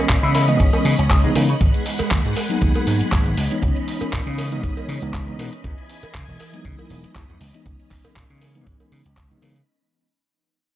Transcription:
Already playing: E3 G#3 B3 C#4 D#5 B5
0.09 A#2 C#4, kick, clap, closed hi-hat
0.23 C#3 E4, closed hi-hat
0.35 E4, open hi-hat, cowbell
0.48 E3 G#3 B3 C#4 D#5, closed hi-hat
0.60 G#2 C#4, kick, closed hi-hat
0.73 C#4, closed hi-hat, cowbell
0.85 C#3 C#4, open hi-hat
0.99 C#2 C#4, closed hi-hat
1.10 G#4, kick, clap, closed hi-hat
1.24 C#3 E3 G#3 B3 D#4, closed hi-hat
1.35 C#3 E3 G#3 B3 C#4 D#4, open hi-hat, cowbell
1.49 C#3, closed hi-hat
1.61 G#1 G#3 G#4 F#5, kick, closed hi-hat
1.74 closed hi-hat
1.86 open hi-hat
1.99 muted slap bass stroke, closed hi-hat, cowbell
2.11 D#2, kick, clap, closed hi-hat
2.25 G#2, closed hi-hat
2.36 open hi-hat, cowbell
2.49 F#3 A#3 B3 D#4, closed hi-hat
2.62 D#2, kick, closed hi-hat
2.75 closed hi-hat, cowbell
2.87 G#2, open hi-hat
3.01 muted slap bass stroke, closed hi-hat
3.12 G#1, kick, clap, closed hi-hat
3.26 G#1, closed hi-hat
3.37 C#2 C#4 D#5, open hi-hat
3.50 E3 G#3 B3 D#4, closed hi-hat
3.62 C#2, kick, closed hi-hat
3.76 closed hi-hat
3.88 open hi-hat
4.01 muted slap bass stroke, closed hi-hat, cowbell
4.13 A#2, kick, clap, closed hi-hat
4.27 C#3, closed hi-hat
4.38 open hi-hat, cowbell
4.51 E3 G#3 B3 D#4, closed hi-hat
4.63 G#2, kick, closed hi-hat
4.77 closed hi-hat, cowbell
4.88 C#3, open hi-hat
5.02 C#2 E3 G#3 B3 D#4, closed hi-hat
5.14 kick, clap, closed hi-hat
5.27 E3 G#3 B3 D#4, closed hi-hat
5.39 B2 E3 G#3 B3 D#4, open hi-hat, cowbell
5.53 closed hi-hat
5.64 E2 E3 G#5, kick, closed hi-hat
5.78 closed hi-hat
5.89 open hi-hat
6.03 muted slap bass stroke, closed hi-hat, cowbell
6.14 C#3, kick, clap, closed hi-hat
6.28 E1, closed hi-hat
6.40 open hi-hat, cowbell
6.53 F#3 G#3 B3 D#4, closed hi-hat
6.65 C#3, kick, closed hi-hat
6.79 closed hi-hat, cowbell
6.90 E1, open hi-hat
7.04 muted slap bass stroke, closed hi-hat
7.15 E2, kick, clap, closed hi-hat
7.29 E2, closed hi-hat
7.40 C#2 C#4, open hi-hat
7.53 E3 G#3 B3 D#4, closed hi-hat
7.66 C#2, kick, closed hi-hat
7.80 closed hi-hat
7.91 kick, clap, open hi-hat
8.05 muted slap bass stroke, closed hi-hat, cowbell
8.16 A#2, kick, clap, closed hi-hat
8.30 C#3, closed hi-hat
8.41 open hi-hat, cowbell
8.55 E3 G#3 B3 D#4, closed hi-hat
8.67 G#2, kick, closed hi-hat
8.80 closed hi-hat, cowbell
8.92 C#3, open hi-hat
9.05 C#2, closed hi-hat
9.17 kick, clap, closed hi-hat
9.31 C#3 E3 G#3 B3 D#4, closed hi-hat
9.42 C#3 E3 G#3 B3 D#4, open hi-hat, cowbell
9.56 closed hi-hat

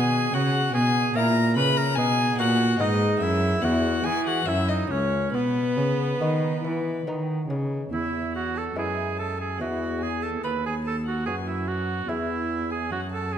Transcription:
Already playing: B2 B3 F#4 G#4 G#5
0.33 C#3 F#4 F#5
0.73 B2 G#4 G#5
1.15 A#2 A#3 E4 A#4 A#5
1.56 C#3 B4 B5
1.77 A#4 A#5
1.96 B2 B3 D#4 G#4 G#5
2.38 A#2 F#4 F#5
2.79 G#2 G#3 B3 D#4 D#5
3.20 F#2 E4 E5
3.61 E2 G#3 B3 E4 F#4 F#5
4.04 E3 G#4 G#5
4.26 F#4 F#5
4.46 F#2 A#3 E4 E5
4.68 D#4 D#5
4.90 C#2 C#4 C#5
5.33 B2 B3 B4
5.77 C#3
6.21 D#3 B3 D#4
6.64 E3
7.06 D#3 B3 D#4
7.49 C#3
7.92 E2 E4 E5
8.34 F#4 F#5
8.55 A4 A5
8.76 F#2 G#3 B3 E4 G#4 G#5
9.17 A4 A5
9.38 G#4 G#5
9.59 E2 G#3 B3 E4 F#4 F#5
10.00 G#4 G#5
10.22 A4 A5
10.43 D#2 B4 B5
10.65 G#4 G#5
10.85 A4 A5
11.06 F#4 F#5
11.26 F#2 B3 F#4 G#4 G#5
11.47 E4 E5
11.68 F#4 F#5
12.08 E2 B3 E4 G#4 E5
12.70 G#4 G#5
12.91 F#2 F#4 F#5
13.12 A4 A5
13.32 G#4 G#5

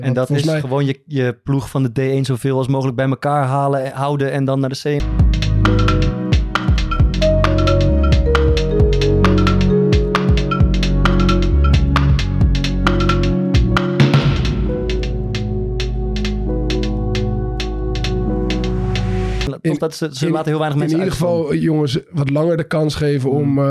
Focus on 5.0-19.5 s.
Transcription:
Already playing: G#1 B2 F#3 D#4
5.19 G#1, kick
5.34 closed hi-hat
5.42 closed hi-hat
5.64 G#3 D#4 F#4 B4, finger snap
5.79 closed hi-hat, claves
5.85 F#1 G#3 D#4, finger snap, closed hi-hat, claves
5.89 F#4 B4
6.02 closed hi-hat
6.32 kick, closed hi-hat
6.55 finger snap
6.68 kick
6.78 D#1, closed hi-hat
6.91 claves
6.99 F#1 C#3 D#4, kick
7.14 closed hi-hat
7.21 D#5, closed hi-hat
7.43 F#3 D#4 F4 C#5, finger snap
7.58 closed hi-hat, claves
7.65 F#1 F#3 D#4 F4 C#5, closed hi-hat, claves
7.69 C#5
7.81 closed hi-hat
7.89 C#2
8.03 claves
8.12 kick, closed hi-hat
8.26 A#4
8.35 finger snap
8.48 kick
8.57 F#1, closed hi-hat
8.71 G#4
8.80 F#1, kick
8.93 closed hi-hat
9.01 G#4, closed hi-hat
9.22 F#3 D#4 F4 C#5, finger snap
9.38 closed hi-hat, claves
9.43 F#3 D#4, finger snap, closed hi-hat, claves
9.48 F#1 F4 C#5
9.61 closed hi-hat
9.70 G#4
9.92 kick, closed hi-hat
10.15 finger snap
10.29 kick
10.37 closed hi-hat
10.51 claves
10.60 F#1 C#4, kick
10.74 closed hi-hat
10.83 closed hi-hat
11.04 F#3 D#4 F4 C#5, finger snap
11.20 closed hi-hat, claves
11.28 F#1 F#3 D#4 F4 C#5, closed hi-hat, claves
11.42 closed hi-hat
11.52 C#2
11.64 claves
11.73 kick, closed hi-hat
11.96 finger snap
12.10 kick
12.19 F#1, closed hi-hat
12.41 F#1, kick
12.55 closed hi-hat
12.64 closed hi-hat
12.84 F#3 D#4 F4 C#5, finger snap
13.00 closed hi-hat, claves
13.05 F#3 D#4, finger snap, closed hi-hat, claves
13.10 F#1 F4 C#5
13.23 closed hi-hat
13.54 A#1, kick, closed hi-hat
13.64 F#3 D#4
13.69 F4 C#5
13.77 finger snap
14.00 snare, closed hi-hat
14.14 snare, claves
14.22 G#1 B2 G#3 F#4, impact
14.36 closed hi-hat
14.45 closed hi-hat
14.64 G#3 D#4 F#4
14.69 B4
14.87 G#3 D#4 F#4, closed hi-hat
14.91 B4
15.03 closed hi-hat
15.35 closed hi-hat
15.80 closed hi-hat
16.16 closed hi-hat
16.25 closed hi-hat
16.45 G#3 D#4 F#4 B4
16.67 G#3 D#4, closed hi-hat
16.73 F#4 B4
16.83 closed hi-hat
17.15 closed hi-hat
17.60 closed hi-hat
17.82 F#3, riser
17.95 closed hi-hat
18.04 closed hi-hat
18.26 G#3 D#4 F#4 B4
18.49 G#3 D#4 F#4 B4, closed hi-hat
18.64 closed hi-hat
18.95 closed hi-hat
19.41 closed hi-hat

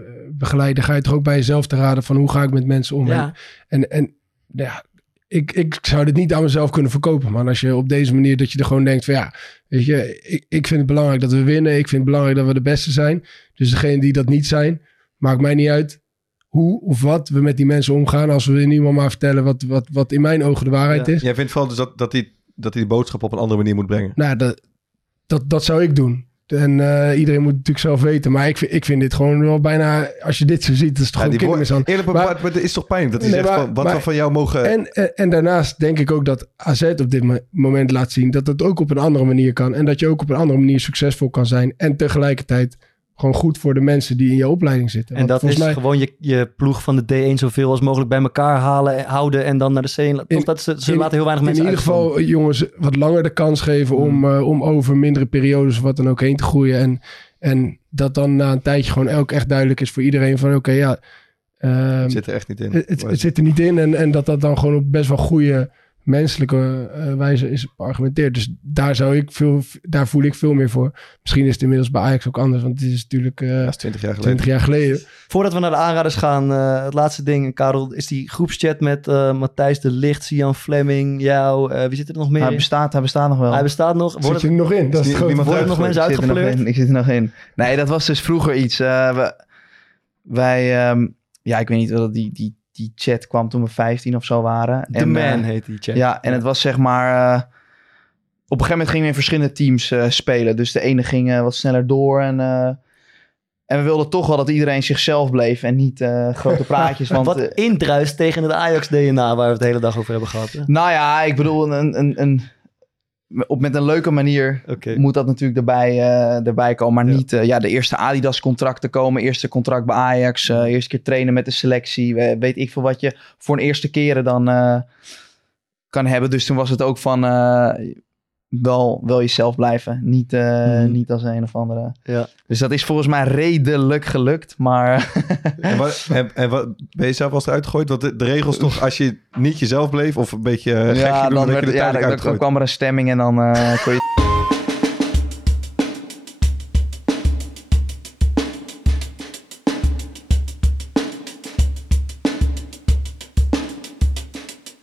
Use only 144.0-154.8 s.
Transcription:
Already playing: A#5
144.18 F1 D#4 G#4 C5 C6, kick, snare, crash
144.51 snare
144.68 snare
144.83 snare
145.00 snare
145.14 kick, closed hi-hat
145.31 closed hi-hat
145.47 kick, closed hi-hat
145.63 closed hi-hat
145.79 snare
145.95 closed hi-hat
146.10 closed hi-hat
146.27 closed hi-hat
146.42 kick, closed hi-hat
146.60 closed hi-hat
146.75 kick, closed hi-hat
146.93 closed hi-hat
147.08 snare
147.25 kick, closed hi-hat
147.40 closed hi-hat
147.56 closed hi-hat
147.72 kick, closed hi-hat
147.89 closed hi-hat
148.05 closed hi-hat
148.21 kick, closed hi-hat
148.37 snare
148.53 closed hi-hat
148.68 closed hi-hat
148.86 kick, snare, closed hi-hat
149.01 closed hi-hat
149.19 snare, closed hi-hat
149.34 closed hi-hat
149.51 closed hi-hat
149.67 snare
149.84 kick, closed hi-hat
149.99 closed hi-hat
150.15 closed hi-hat
150.31 kick, closed hi-hat
150.48 closed hi-hat
150.63 kick, closed hi-hat
150.80 closed hi-hat
150.96 snare
151.12 closed hi-hat
151.27 closed hi-hat
151.44 snare, closed hi-hat
151.59 kick, closed hi-hat
151.76 closed hi-hat
151.91 kick, closed hi-hat
152.09 closed hi-hat
152.25 snare
152.41 kick, closed hi-hat
152.57 closed hi-hat
152.73 closed hi-hat
152.88 kick, closed hi-hat
153.05 closed hi-hat
153.21 closed hi-hat
153.37 kick, closed hi-hat
153.53 snare
153.69 closed hi-hat
153.84 closed hi-hat
154.01 kick, closed hi-hat
154.16 closed hi-hat
154.34 snare, closed hi-hat
154.49 closed hi-hat
154.66 closed hi-hat

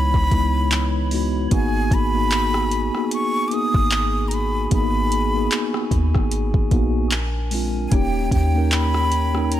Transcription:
Already playing: C#2 E3 G#3 B3 D#4 E4 C#5 B5
0.14 C#2, kick
0.31 C#2 G#3 B3 D#4 E4, kick, closed hi-hat
0.71 clap, closed hi-hat
1.11 G#3 B3 D#4 F#4, open hi-hat
1.51 G#1 A#3 B3 D#4 F#4 G#4 G#5, kick, closed hi-hat
1.91 G#1 B5, kick, closed hi-hat
2.14 A#3 B3 D#4 F#4
2.31 clap, closed hi-hat
2.54 cross-stick
2.71 closed hi-hat
2.94 A#3 B3 D#4 G#4, cross-stick
3.11 C#6, closed hi-hat
3.48 A#3 D6, closed hi-hat
3.52 B3 D#4 G#4 D#6
3.74 G#1, kick
3.91 clap, closed hi-hat
4.28 A#5, closed hi-hat
4.34 B5
4.71 G#1 A#3 B3 D#4 G#4 B5, kick, closed hi-hat
5.12 closed hi-hat
5.34 A#3 B3 D#4 G#4
5.52 clap, closed hi-hat
5.74 cross-stick
5.91 D#2, kick, closed hi-hat
6.15 G#1, kick, cross-stick
6.31 closed hi-hat
6.54 G#1, kick
6.71 A#1 A#3 B3 D#4 F#4, kick, closed hi-hat
7.11 D4 A#4, clap, closed hi-hat
7.51 G#3 C4 D4 F4, open hi-hat
7.88 A#3 D#4 C#5 G5 G#5, kick, closed hi-hat
7.92 D#1 C#4 D#4 G4 G5
8.31 D#2 G5, kick, closed hi-hat
8.54 A#3 C#4 D#4 A#4
8.72 B5, clap, closed hi-hat
8.94 cross-stick
9.12 closed hi-hat
9.34 A#3 C#4 D#4 A#4, cross-stick
9.52 A#5, closed hi-hat

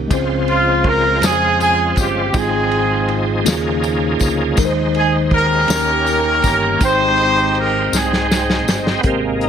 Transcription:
Already playing: D#3 A#3 C#4 D#4 G4 A#4
0.08 C#2 C#3 F3 G#3 C4 C#4 G4 C5, kick, ride, tambourine
0.12 F4 C5
0.17 F4
0.48 F4, ride
0.84 A#4, kick, ride
1.21 F2 G#4, snare, ride, tambourine
1.60 G#4, ride, tambourine
1.96 G1 G4, kick, ride, tambourine
2.33 G#1 G#2 F3 G#3 C4 D#4 F4 G4 G#4, kick, ride, tambourine
2.37 G#4
2.71 ride
3.09 ride
3.44 D#2 C#3 F3 A#3 C#4 D#4 F4 G#4, ride, tambourine
3.48 snare
3.84 ride, tambourine
4.19 D2, kick, ride, tambourine
4.56 D#2 D#3 G#3 D#4 A#4 C5, kick, ride, tambourine
4.65 C5
4.94 G#4, ride
5.31 C#4 G4 A#4, kick, ride
5.68 D#2 D#3 A#3 C#4 D#4 G4 A#4 C#5, snare, ride, tambourine
6.06 ride, tambourine
6.42 G1, kick, ride, tambourine
6.79 G#1 G#2 G#3 C4 D#4 C5 G5, kick, ride, tambourine
6.83 D#4 G4 C5 G5
7.18 ride
7.55 A#4, ride
7.92 C2 C4 D#4 G#4, snare, tambourine
8.13 snare
8.31 snare, tambourine
8.50 snare
8.67 G1, snare, tambourine
8.87 snare
8.99 B3
9.03 G#1 G#2 C3 G#3 C4 G4 G#4 A#4, kick, closed hi-hat
9.07 A#3
9.41 D#4, closed hi-hat

